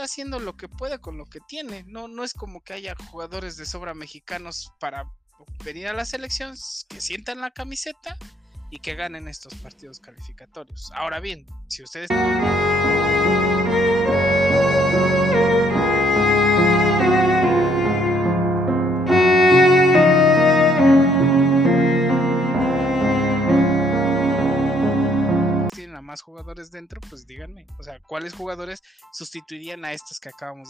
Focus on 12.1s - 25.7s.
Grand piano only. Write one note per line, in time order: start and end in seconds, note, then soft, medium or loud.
12.10 12.39 G#1 soft
12.10 12.46 D#2 soft
12.10 12.26 F#3 soft
12.10 12.46 A#3 soft
12.42 14.05 F#1 soft
12.84 13.51 C#2 soft
13.25 13.92 F#3 soft
13.66 14.33 A#3 soft
14.08 15.72 F#1 soft
14.50 15.18 C#2 soft
14.92 15.60 F#3 soft
15.34 15.76 A#3 soft
15.75 17.39 C#2 medium
16.16 16.84 G#2 soft
16.57 17.25 F3 soft
17.00 17.68 C4 soft
17.43 19.05 C#2 soft
17.85 18.51 G#2 soft
18.25 18.92 F3 soft
18.68 19.10 C4 soft
19.09 20.74 F#2 medium
19.52 20.19 C#3 soft
19.94 20.62 F3 soft
20.37 21.04 A#3 soft
20.79 22.52 F#2 soft
21.20 21.92 C#3 soft
21.65 22.37 F3 soft
22.09 22.56 A#3 soft
22.54 24.34 C#2 medium
23.01 23.75 G#2 soft
23.47 24.20 F3 soft
23.92 24.65 A#3 soft
24.38 25.70 C#2 soft
24.83 25.55 G#2 soft
25.29 25.70 F3 soft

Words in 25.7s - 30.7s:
tienen a más jugadores dentro, pues díganme, o sea, ¿cuáles jugadores sustituirían a estos que acabamos